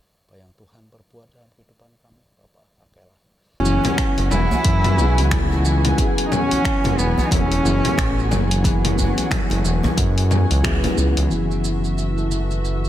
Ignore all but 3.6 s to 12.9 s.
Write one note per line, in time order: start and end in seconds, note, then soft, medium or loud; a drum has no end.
3.60 3.79 F#1 medium
3.60 4.96 C#3 medium
3.60 11.33 E3 medium
3.60 4.30 F#3 medium
3.60 4.97 F#3 medium
3.60 5.51 A3 medium
3.60 4.98 B3 medium
3.60 4.33 C#4 loud
3.60 4.95 E4 medium
3.60 5.31 E4 loud
3.60 11.27 F#4 medium
3.60 5.00 G#4 loud
3.60 11.27 F#5 medium
3.60 11.31 G#5 medium
3.65 4.64 E3 medium
3.65 shaker medium
3.84 open hi-hat soft
3.84 djembe tone medium
3.84 low conga medium
3.84 shaker soft
3.98 finger snap medium
3.98 kick loud
3.98 open hi-hat medium
3.98 shaker soft
4.18 4.29 F#1 loud
4.18 open hi-hat soft
4.18 djembe slap soft
4.18 shaker soft
4.31 4.47 E1 medium
4.31 6.30 F#3 medium
4.31 5.64 E4 loud
4.31 low conga medium
4.31 shaker medium
4.51 djembe bass medium
4.51 shaker soft
4.65 4.99 F#2 loud
4.65 5.64 E3 medium
4.65 kick loud
4.65 open hi-hat medium
4.65 shaker soft
4.84 open hi-hat soft
4.84 low conga medium
4.84 shaker soft
4.96 5.19 B1 loud
4.96 5.94 C#3 medium
4.96 5.94 F#3 medium
4.96 5.95 B3 medium
4.96 5.95 E4 medium
4.96 5.96 G#4 loud
4.96 shaker medium
5.18 5.94 C#2 loud
5.18 open hi-hat soft
5.18 shaker soft
5.31 7.31 E4 medium
5.31 finger snap loud
5.31 kick loud
5.31 open hi-hat medium
5.31 low conga medium
5.31 shaker soft
5.51 7.51 A3 medium
5.51 djembe tone medium
5.51 shaker soft
5.65 6.63 E3 medium
5.65 shaker medium
5.85 open hi-hat soft
5.85 low conga medium
5.85 shaker soft
5.96 7.60 C#3 loud
5.96 7.61 F#3 medium
5.96 7.61 B3 medium
5.96 7.62 E4 medium
5.96 kick medium
5.96 open hi-hat medium
5.96 shaker soft
6.00 7.62 G#4 loud
6.18 open hi-hat soft
6.18 shaker soft
6.26 6.33 D#4 medium
6.31 8.30 F#3 medium
6.31 7.00 C#4 loud
6.31 low conga medium
6.31 shaker medium
6.51 open hi-hat soft
6.51 djembe tone medium
6.51 shaker soft
6.65 7.64 E3 medium
6.65 finger snap loud
6.65 kick loud
6.65 open hi-hat medium
6.65 shaker soft
6.84 6.95 F#1 loud
6.84 open hi-hat soft
6.84 djembe slap medium
6.84 low conga medium
6.84 shaker soft
6.98 7.14 E1 medium
6.98 7.27 B3 loud
6.98 shaker medium
7.18 djembe bass medium
7.18 shaker soft
7.26 7.34 D#4 medium
7.31 7.60 E1 medium
7.31 8.33 C#4 loud
7.31 9.30 E4 medium
7.31 kick loud
7.31 open hi-hat medium
7.31 low conga medium
7.31 shaker soft
7.51 9.50 A3 medium
7.51 open hi-hat soft
7.51 shaker soft
7.62 7.81 F#1 loud
7.62 8.60 C#3 medium
7.62 8.63 E3 medium
7.62 8.61 F#3 medium
7.62 8.61 B3 medium
7.62 8.62 E4 medium
7.62 8.62 G#4 loud
7.62 shaker medium
7.85 open hi-hat soft
7.85 djembe tone medium
7.85 low conga medium
7.85 shaker soft
7.98 8.32 A1 medium
7.98 finger snap loud
7.98 kick loud
7.98 open hi-hat medium
7.98 shaker soft
8.19 shaker soft
8.31 9.12 F#1 medium
8.31 10.30 F#3 medium
8.31 10.64 F#3 loud
8.31 djembe tone medium
8.31 low conga medium
8.31 shaker medium
8.51 open hi-hat soft
8.51 djembe slap soft
8.51 shaker soft
8.62 10.27 C#3 medium
8.62 9.63 E3 medium
8.62 10.27 F#3 medium
8.62 10.28 B3 medium
8.62 10.28 E4 medium
8.62 kick loud
8.62 open hi-hat medium
8.62 shaker soft
8.66 10.29 G#4 loud
8.85 open hi-hat soft
8.85 low conga medium
8.85 shaker soft
8.98 djembe bass medium
8.98 shaker medium
9.17 open hi-hat soft
9.17 djembe tone medium
9.17 shaker soft
9.31 11.92 E4 loud
9.31 finger snap loud
9.31 kick loud
9.31 open hi-hat medium
9.31 low conga medium
9.31 shaker soft
9.50 9.62 F#1 loud
9.50 12.17 A3 medium
9.50 open hi-hat soft
9.50 djembe slap medium
9.50 djembe tone soft
9.50 shaker soft
9.64 9.80 E1 loud
9.64 10.63 E3 medium
9.64 shaker medium
9.83 djembe bass medium
9.83 low conga medium
9.83 shaker soft
9.97 10.45 F#2 loud
9.97 kick loud
9.97 open hi-hat medium
9.97 shaker soft
10.18 open hi-hat soft
10.18 shaker soft
10.31 11.36 F#3 medium
10.31 low conga medium
10.31 shaker medium
10.51 10.62 C#2 medium
10.51 open hi-hat soft
10.51 shaker soft
10.63 10.80 C#2 loud
10.63 11.27 C#3 loud
10.63 11.30 E3 loud
10.63 11.27 F#3 loud
10.63 11.28 B3 loud
10.63 11.28 E4 medium
10.63 11.28 G#4 loud
10.63 finger snap loud
10.63 kick loud
10.63 open hi-hat medium
10.84 open hi-hat soft
10.84 djembe tone medium
10.84 low conga medium
10.84 djembe bass medium
10.84 shaker soft
10.97 11.14 C#2 medium
10.97 shaker medium
11.17 11.28 C#2 medium
11.17 open hi-hat soft
11.17 djembe slap soft
11.17 djembe tone medium
11.17 shaker soft
11.29 12.89 F#1 medium
11.29 12.89 C#3 medium
11.29 12.30 E3 medium
11.29 12.89 F#3 medium
11.29 12.89 B3 medium
11.29 12.89 E4 medium
11.29 12.89 F#4 medium
11.29 12.89 E5 medium
11.29 shaker soft
11.33 12.89 G#4 medium
11.51 shaker soft
11.65 shaker medium
11.84 shaker soft
11.98 12.89 E4 medium
11.98 shaker soft
12.17 12.89 A3 medium
12.17 shaker soft
12.31 12.89 E3 medium
12.31 shaker medium
12.51 shaker soft
12.65 shaker soft
12.85 shaker soft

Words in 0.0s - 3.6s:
apa yang Perbuat dalam kehidupan kami. Bapak, pakailah